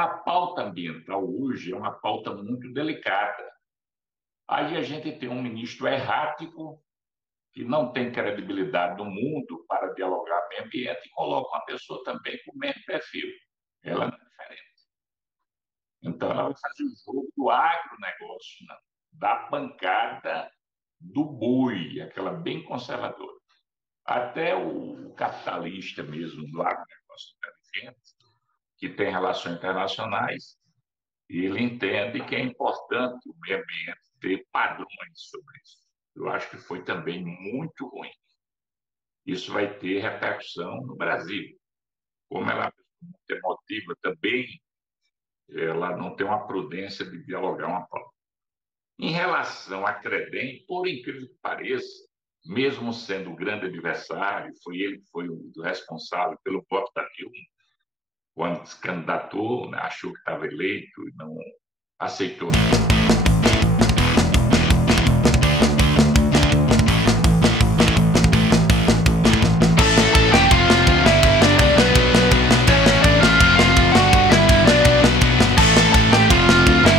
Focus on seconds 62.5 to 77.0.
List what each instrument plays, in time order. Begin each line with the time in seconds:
62.52 picked electric bass A1, distorted electric guitar A2 E3 A3, kick, open hi-hat
62.72 picked electric bass A1, distorted electric guitar A2 E3, snare
62.90 picked electric bass A1, distorted electric guitar A2 E3 A3, kick, open hi-hat
63.07 picked electric bass A1, distorted electric guitar A2 E3, snare
63.25 picked electric bass A1, distorted electric guitar A2 E3, kick, open hi-hat
63.42 picked electric bass A1, distorted electric guitar A2 E3 A3, snare
63.53 kick
63.61 picked electric bass A1, distorted electric guitar A2 E3, kick, open hi-hat
63.79 picked electric bass A1, distorted electric guitar A2 E3, snare
63.89 kick
63.96 picked electric bass E1, distorted electric guitar E2 B2 E3 G#3 B3, kick, open hi-hat
64.14 picked electric bass E1, distorted electric guitar E2 B2 E3 G#3, snare
64.32 picked electric bass E1, distorted electric guitar E2 B2 E3 G#3, kick, open hi-hat
64.50 picked electric bass E1, distorted electric guitar E2 B2 E3 G#3 B3, snare
64.69 picked electric bass E1, distorted electric guitar E2 B2 E3 G#3, kick, open hi-hat
64.87 picked electric bass E1, distorted electric guitar E2 B2 E3 G#3 B3, snare
64.98 kick
65.05 picked electric bass E1, distorted electric guitar E2 B2 E3 G#3, kick, open hi-hat
65.23 picked electric bass C#2, distorted electric guitar E2 B2 E3 G#3, snare
65.34 kick
65.41 picked electric bass D2, distorted electric guitar D3 A3 D4, kick, open hi-hat
65.60 picked electric bass D2, distorted electric guitar D3 A3, snare
65.78 picked electric bass D2, distorted electric guitar D3 A3 D4, kick, open hi-hat
65.96 picked electric bass D2, distorted electric guitar D3 A3, snare
66.14 picked electric bass D2, distorted electric guitar D3 A3, kick, open hi-hat
66.32 picked electric bass D2, distorted electric guitar D3 A3 D4, snare
66.43 kick
66.50 picked electric bass D2, distorted electric guitar D3 A3, kick, open hi-hat
66.68 picked electric bass G#1, distorted electric guitar D3 A3, snare
66.79 kick
66.86 picked electric bass A1, distorted electric guitar A2 E3 A3, kick, open hi-hat
67.05 picked electric bass A1, distorted electric guitar A2 E3, snare
67.23 picked electric bass A1, distorted electric guitar A2 E3, kick, open hi-hat
67.41 picked electric bass A1, distorted electric guitar A2 E3 A3, snare
67.60 picked electric bass A1, distorted electric guitar A2 E3, kick, open hi-hat
67.77 picked electric bass A1, distorted electric guitar A2 E3 A3, snare
67.88 kick
67.97 picked electric bass A1, distorted electric guitar A2 E3, kick, open hi-hat
68.14 picked electric bass A1, distorted electric guitar A2 E3, snare
68.24 kick
68.32 picked electric bass A1, distorted electric guitar A2 E3 A3, kick, open hi-hat
68.51 picked electric bass A1, distorted electric guitar A2 E3, snare
68.70 picked electric bass A1, distorted electric guitar A2 E3 A3, kick, open hi-hat
68.87 picked electric bass A1, distorted electric guitar A2 E3, snare
69.06 picked electric bass A1, distorted electric guitar A2 E3, kick, open hi-hat
69.24 picked electric bass A1, distorted electric guitar A2 E3 A3, snare
69.33 kick
69.42 picked electric bass A1, distorted electric guitar A2 E3, kick, snare
69.60 picked electric bass A1, distorted electric guitar A2 E3, snare
69.78 picked electric bass A1, distorted electric guitar A2 E3 A3 C#4 E4, lead electric guitar A4 A5, kick, crash
69.98 snare
70.14 picked electric bass A1, lead electric guitar A4 A5, kick, ride
70.31 picked electric bass E1, distorted electric guitar A2 E3 A3, lead electric guitar G4 G5, snare
70.49 picked electric bass F1, distorted electric guitar F2 C3 F3 A3 C4, lead electric guitar F4 F5, kick, ride
70.53 distorted electric guitar F4
70.68 picked electric bass F1, snare
70.87 picked electric bass D2, kick, ride
71.04 picked electric bass G1, distorted electric guitar G2 D3 G3 B3 D4, lead electric guitar E4 E5, snare
71.23 picked electric bass G1, kick, ride
71.40 picked electric bass G1, lead electric guitar D4 D5, snare
71.58 picked electric bass C#2, distorted electric guitar G2 D3 G3, lead electric guitar D4 D5, kick, ride
71.76 picked electric bass B1, distorted electric guitar B2 F#3 B3 D4, lead electric guitar B3 B4, snare
71.95 picked electric bass B1, kick, ride
72.13 picked electric bass B1, snare
72.31 picked electric bass B1, distorted electric guitar B2 F#3 B3, kick, ride
72.50 picked electric bass B1, snare
72.67 picked electric bass A1, distorted electric guitar A2 E3 A3 C#4 E4, lead electric guitar C#4 C#5, kick, ride
72.86 snare
73.02 picked electric bass A1, lead electric guitar D4 D5, kick, ride
73.21 picked electric bass A1, distorted electric guitar A2 E3 A3, lead electric guitar F4 F5, snare
73.39 picked electric bass F1, distorted electric guitar F2 C3 F3 A3 C4 F4, kick, ride
73.56 picked electric bass F1, lead electric guitar F4 F5, snare
73.76 picked electric bass F#1, kick, ride
73.92 picked electric bass G1, distorted electric guitar G2 D3, lead electric guitar F#4 F#5, snare
73.96 distorted electric guitar G3 B3 D4
74.13 picked electric bass G1, kick, ride
74.30 picked electric bass G1, lead electric guitar E4 E5, snare
74.47 picked electric bass G1, distorted electric guitar G2 D3 G3, kick, ride
74.65 picked electric bass B1, distorted electric guitar B2 F#3 B3, lead electric guitar D4 D5, snare
74.70 distorted electric guitar D4
74.85 picked electric bass B1, kick, ride
75.03 picked electric bass B1, snare
75.21 picked electric bass B1, distorted electric guitar B2 F#3 B3, kick, ride
75.39 picked electric bass G1, snare
75.57 picked electric bass A1, distorted electric guitar A2 E3 A3 C#4 E4, lead electric guitar A4 A5, kick, crash
75.77 snare
75.93 picked electric bass A1, lead electric guitar A4 A5, kick, ride
76.11 picked electric bass A1, distorted electric guitar A2 E3 A3, lead electric guitar G4 G5, snare
76.29 picked electric bass F1, distorted electric guitar F2 C3 F3 A3 C4 F4, lead electric guitar F4 F5, kick, ride
76.48 picked electric bass F1, snare
76.67 picked electric bass D2, kick, ride
76.83 picked electric bass G1, distorted electric guitar G2 D3 G3 B3 D4, lead electric guitar E4 E5, snare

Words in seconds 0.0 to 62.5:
a pauta ambiental hoje é uma pauta muito delicada. Aí a gente tem um ministro errático que não tem credibilidade no mundo para dialogar meio ambiente e coloca uma pessoa também com o mesmo perfil. Ela não é diferente. Então, ela vai fazer o jogo do agronegócio, né? da bancada do boi, aquela bem conservadora. Até o capitalista mesmo do agronegócio inteligente, que tem relações internacionais, ele entende que é importante o meio ambiente ter padrões sobre isso eu acho que foi também muito ruim. Isso vai ter repercussão no Brasil. Como ela é muito emotiva também, ela não tem uma prudência de dialogar uma pauta. Em relação à Credem, por incrível que pareça, mesmo sendo o grande adversário, foi ele que foi o responsável pelo voto da Dilma, quando se candidatou, né, achou que estava eleito e não aceitou